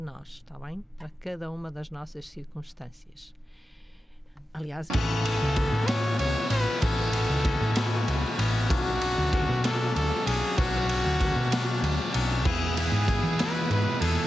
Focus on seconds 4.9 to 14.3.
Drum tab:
CC |x-----|------|------|------|
RD |-xxxxx|xxxxxx|xxxxxx|xxxxxx|
SD |---o--|---o--|---o--|---o--|
BD |o-o---|o-o---|o-o---|o-o---|

CC |x-----|
RD |-xxxxx|
SD |---o--|
BD |o-o---|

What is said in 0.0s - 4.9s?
nós, está bem? Para cada uma das nossas circunstâncias. Aliás,